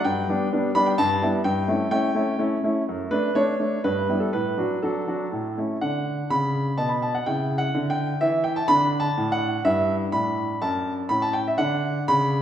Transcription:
grand piano
0.04 G2 G5
0.29 G3 B3 D4
0.53 G3 B3 D4
0.75 G3 B3 D4 B5
0.86 G5
0.98 G2 A5
1.22 G3 B3 E4
1.44 G2 G5
1.68 A3 C#4 E4
1.91 A3 C#4 E4 G5
2.15 A3 C#4 E4
2.39 A3 C#4 E4
2.63 A3 C#4 E4
2.89 F#2
3.11 A3 D4 B4
3.35 A3 D4 C#5
3.59 A3 D4
3.84 G2 B4
4.09 G3 B3 E4
4.20 A4
4.33 A2 B4
4.57 F#3 D4 F#4
4.82 F#3 D4 F#4 A4
5.07 F#3 D4 F#4
5.32 A2
5.58 A3 C#4 E4
5.81 D3 D4 F#5
6.30 C#3 B5
6.78 B2 A5
6.89 B5
7.02 A5
7.15 F#5
7.26 C#3 E4 G5
7.58 F#5
7.74 D3
7.90 G5
8.21 E3 E5
8.44 G5
8.56 A5
8.68 D3 D4 B5
9.00 A5
9.17 A2
9.32 F#5
9.65 G2 E4 E5
10.12 A2 D4 B5
10.62 F#2 A5
11.09 A2 C#4 B5
11.22 A5
11.33 G5
11.48 E5
11.58 D3 D4 F#5
12.08 C#3 B5

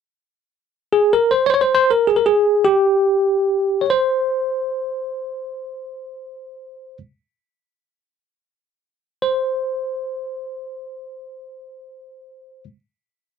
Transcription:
tine electric piano
0.93 G#4
1.13 A#4
1.31 C5
1.46 C5 C#5
1.54 C#5
1.61 C5
1.75 C5
1.90 A#4
2.07 G#4
2.16 A#4
2.26 G#4
2.65 G4
3.81 C#5
3.90 C5
9.22 C5

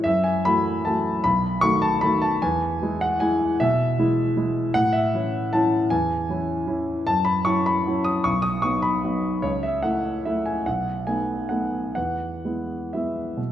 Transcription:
grand piano
0.04 F#2 E5
0.24 G#5
0.45 E3 A3 F#4 B5
0.85 E3 A3 F#4 A5
1.24 B1 B5
1.61 D#3 A3 F#4 C#6
1.82 A5
2.01 D#3 A3 F#4 B5
2.22 A5
2.42 E2 G#5
2.82 E3 G#3 E4
3.01 F#5
3.20 E3 G#3 E4 G#5
3.60 B2 E5
3.98 E3 G#3 E4
4.36 E3 G#3 E4
4.74 A2 F#5
4.93 E5
5.14 E3 C#4 E4
5.53 E3 C#4 E4 A5
5.90 E2 G#5
6.29 E3 C#4 E4
6.67 E3 C#4 E4
7.07 F#2 A5
7.25 B5
7.45 F#3 C#4 E4 C#6
7.66 B5
7.87 F#3 C#4 E4
8.04 D#6
8.24 B1 C#6
8.42 D#6
8.62 F#3 B3 D#4 C#6
8.82 B5
9.04 F#3 B3 D#4
9.42 C#2 C#5
9.63 E5
9.83 A3 E4 F#5
10.25 A3 E4 E5
10.46 G#5
10.66 B1 F#5
11.07 A3 B3 D#4 G#5
11.49 A3 B3 D#4 F#5
11.95 E2 F#5
12.45 G#3 B3 E4
12.93 G#3 B3 E4 E5
13.37 B2

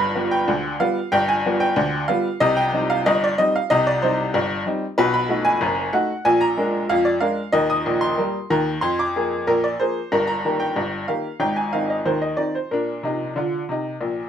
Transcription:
upright piano
Already playing: G1 G2
0.00 B5
0.15 G3 B3 F4
0.31 G5
0.48 D2 D3
0.80 G3 B3 F4 F5
1.12 G1 G2 G5
1.28 G#5
1.46 G3 B3 F4
1.60 G5
1.76 D2 D3
2.08 G3 B3 F4 F5
2.40 C2 C3 D#5
2.57 G5
2.73 G3 C4 D#4
2.90 F5
3.06 G1 G2 D#5
3.24 D5
3.38 G3 C4 D#4 D#5
3.56 F5
3.70 C2 C3 D#5
3.87 D5
4.02 G3 C4 D#4 C5
4.34 G1 G2
4.66 G3 C4 D#4
4.98 B1 B2 B4
5.14 B5
5.29 A3 D#4 F#4
5.45 G#5
5.61 F#1 F#2
5.93 A3 D#4 F#4 F#5
6.25 A#1 A#2 G#5
6.41 A#5
6.57 G#3 D4 A#4
6.89 F2 F3 F5
7.05 D5
7.21 G#3 D4 A#4 F5
7.52 D#2 D#3 D#5
7.70 D#6
7.86 A#1 A#2
8.01 C6
8.18 G3 A#3 A#4
8.50 D#2 D#3 A#5
8.81 F2 F3 C6
8.99 D6
9.16 F3 A#3 G#4
9.47 A#1 A#2 A#4
9.64 D5
9.80 F3 A#3 G#4 C5
10.12 G1 G2 A#4
10.27 A#5
10.45 D#3 A#3 G4
10.60 G5
10.76 G1 G2
11.08 D#3 A#3 G4 F5
11.40 G#1 G#2 G5
11.56 G#5
11.73 D#3 C4 D#4 F5
11.90 D#5
12.06 D#2 D#3 C5
12.22 D#5
12.37 D#3 C4 D#4 D5
12.55 C5
12.71 A#2 D4 A#4
13.03 C3 D#4
13.36 D3 F4
13.69 C3 D#4
14.01 A#1 A#2

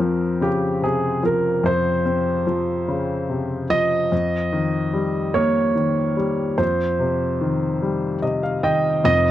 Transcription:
grand piano
Already playing: F2 C4 A#4
0.00 F3
0.41 C#3 G4
0.82 C3 G#4
1.23 F3 A#4
1.64 F2 C5
2.06 C4
2.47 F3
2.88 C#3
3.29 C3
3.70 F3 D#5
4.12 F2
4.53 D#3
4.93 G3
5.34 A#3 C#5
5.75 D#3
6.17 G3
6.58 F2 C5
6.99 C3
7.41 D#3
7.82 G3
8.22 C3 D#5
8.43 F5
8.63 D#3 D#5 G5
9.04 F1 F2 D#5

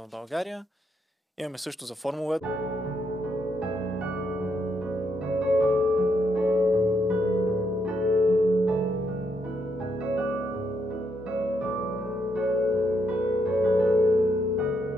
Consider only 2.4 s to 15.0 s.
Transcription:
harp
Already playing: B3 C#4 B4
2.43 B1 F#5 A5
2.84 D3
3.23 B3 C#4
3.61 F#2 E5 G#5
4.00 D3 D5 F#5
4.40 F#2
4.81 B3 C#4
5.21 D3 C#5 E5
5.41 A4 C#5
5.60 D2 A4 D5
5.97 F#3
6.35 C#4 E4 A4 C#5
6.73 A2
7.09 F#3 G#4 B4
7.46 A2
7.85 C#4 E4 F#4 A4
8.28 F#3
8.67 C#2 E5 A5
9.07 G#3
9.44 B3 E4
9.79 G#2 E5 G#5
10.00 C#5 E5
10.17 G#3 D5 F#5
10.54 G#2
10.90 B3 E4
11.26 G#3 C#5 E5
11.61 B1 B4 D5
11.98 A3
12.35 B3 F#4 A4 C#5
12.71 F#2
13.08 A3 F#4 B4
13.45 F#2 A4 C#5
13.64 G#4 B4
13.79 B3 F#4 A4
14.18 A3
14.58 C#2 D#5 F#5

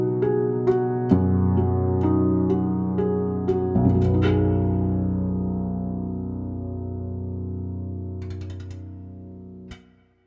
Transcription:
felt piano
Already playing: B2 F#3 D#4 F#4
0.22 G#4
0.67 F#4
1.11 F#2
1.57 F#3
2.03 D#4
2.50 F#4
2.98 G#4
3.48 F#4
3.75 B1
3.85 F#2
3.95 F#3
4.04 B3
4.14 D#4
4.24 G#4

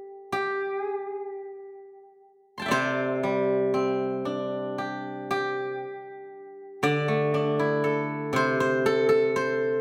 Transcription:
guzheng
Already playing: G4
0.32 G4
0.82 G#4
0.95 G4
1.10 G#4
1.23 G4
2.58 A5 C6
2.62 E5 G5
2.68 C3 C5 D5
3.23 G3
3.74 C4
4.25 D4
4.78 G4
5.31 G4
6.83 D3 D5
7.08 A3
7.34 D4 D#5
7.50 D5
7.59 E4
7.65 D#5
7.79 D5
7.84 A4
8.33 C3 C5
8.60 C5
8.86 A4
9.09 A4
9.36 C5

